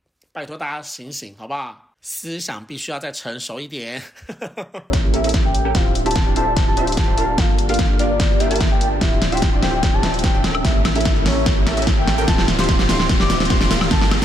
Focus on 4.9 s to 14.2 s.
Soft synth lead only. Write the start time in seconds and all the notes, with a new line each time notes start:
5.14 E5
5.45 G5
5.75 F5
6.06 A5
6.36 A5
6.67 A5
6.98 A5
7.38 F5
7.69 F5
7.99 D5
8.40 E5
8.71 G5
9.01 E5
9.32 G5
9.63 G5
9.94 A5
10.24 G5
10.65 E5
10.96 E5
11.26 C#5
11.67 E5
11.98 G5
12.28 A5
12.59 C6
12.89 C6
13.20 D6
13.50 C6
13.91 A5